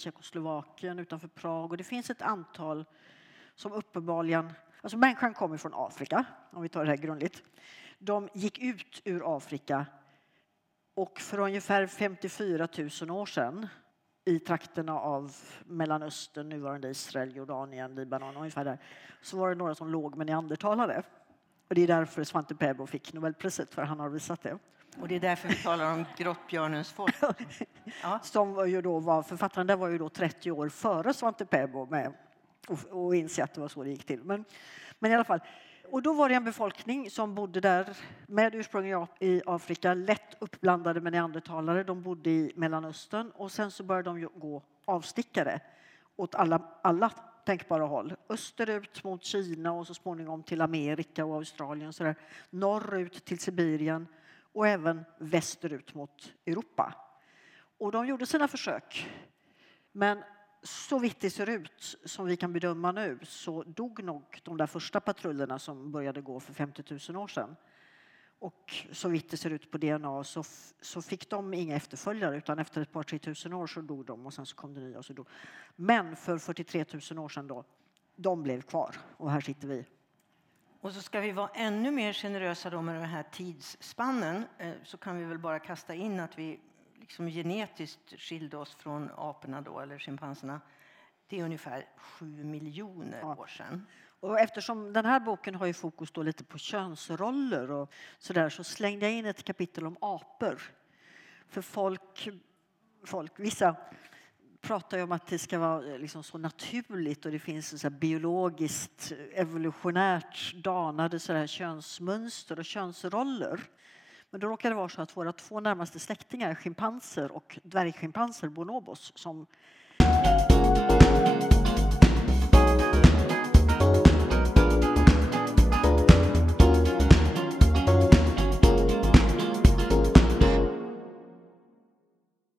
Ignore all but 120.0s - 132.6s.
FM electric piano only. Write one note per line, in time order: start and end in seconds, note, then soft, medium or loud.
120.49 120.78 C#4 medium
120.49 120.78 F4 medium
120.49 120.78 G#4 medium
120.49 120.78 A#4 medium
120.89 120.97 C#4 medium
120.89 120.97 F4 medium
120.89 120.98 G#4 medium
120.89 120.98 A#4 loud
121.00 121.75 F3 medium
121.00 121.75 C#4 medium
121.00 121.75 G#4 medium
121.00 121.75 A#4 medium
122.53 123.28 D#4 medium
122.53 123.28 F#4 medium
122.53 123.28 G#4 medium
122.53 123.28 C#5 medium
123.80 124.37 D#4 medium
123.80 124.37 F#4 medium
123.80 124.37 G#4 medium
123.80 124.37 C#5 loud
124.56 125.31 D4 medium
124.56 125.31 F4 medium
124.56 125.31 G#4 medium
124.56 125.31 B4 loud
125.83 126.40 D4 medium
125.83 126.40 F4 medium
125.83 126.40 G#4 medium
125.83 126.40 B4 medium
125.83 126.07 A#5 medium
126.09 126.56 D5 medium
126.59 127.34 C#4 medium
126.59 127.35 F4 medium
126.59 127.35 F#4 medium
126.59 127.35 A#4 loud
127.87 128.43 C#4 medium
127.87 128.43 F4 medium
127.87 128.44 F#4 medium
127.87 128.44 C#5 loud
128.63 129.38 C#4 medium
128.63 129.38 F4 medium
128.63 129.38 G#4 medium
128.63 129.38 A#4 loud
129.90 130.40 C#4 medium
129.90 130.40 F4 medium
129.90 130.40 G#4 medium
129.90 130.40 A#4 medium
130.41 130.65 C#4 medium
130.41 130.65 F4 medium
130.41 130.65 G#4 medium
130.41 130.65 A#4 loud